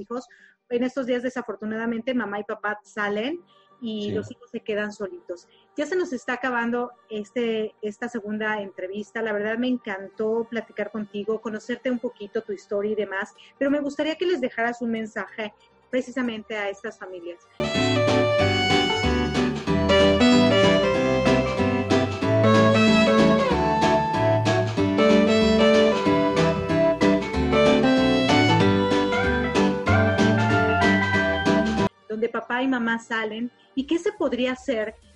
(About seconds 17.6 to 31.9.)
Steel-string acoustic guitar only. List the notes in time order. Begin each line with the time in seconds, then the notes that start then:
17.74 D3 A3 C4 F#4 A4
18.07 D3 A3 C4 F#4 A4
18.38 D3 F#3 B3 D4 G4
18.70 D3 F#3 B3 D4 G4
19.03 D3 F#3 B3 D4 G4
19.34 D3 F#3 B3 D4 G4
19.67 E3 G3 D4 E4 B4
19.99 E3 G3 D4 E4 B4
20.31 E3 G3 D4 E4 B4
20.63 E3 G3 D4 E4 B4
20.94 C3 G3 B3 E4 G4
21.26 C3 G3 B3 E4 G4
21.57 C3 G3 B3 E4 G4
21.90 C3 G3 B3 E4 G4
22.21 E3 G3 C#4 E4 A4
22.54 E3 G3 C#4 E4 A4
22.86 E3 G3 C#4 E4 A4
23.18 E3 G3 C#4 E4 A4
23.50 D3 F#3 A3 E4 F#4
23.81 D3 F#3 A3 E4 F#4
24.13 D3 F#3 A3 E4 F#4
24.45 D3 F#3 A3 E4 F#4
24.77 G3 A3 D4 A4
25.09 G3 A3 D4 A4
25.41 G3 A3 D4 A4
25.73 G3 A3 D4 A4
26.05 E3 G3 D4 E4 B4
26.36 E3 G3 D4 E4 B4
26.69 E3 G3 D4 E4 B4
27.01 E3 G3 D4 E4 B4
27.33 D3 A3 C4 F#4 A4
27.66 D3 A3 C4 F#4 A4
27.97 D3 A3 C4 F#4 A4
28.28 D3 A3 C4 F#4 A4
28.59 G3 B3 D4 A4
28.90 G3 B3 D4 A4
29.23 G3 B3 D4 A4
29.55 G3 B3 D4 A4
29.86 G3 A3 D4 A4
30.18 G3 A3 D4 A4
30.50 G3 A3 D4 A4
30.81 G3 A3 D4 A4
31.13 E3 G3 D4 E4 B4
31.46 E3 G3 D4 E4 B4
31.77 E3 G3 D4 E4 B4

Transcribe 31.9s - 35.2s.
donde papá y mamá salen y qué se podría hacer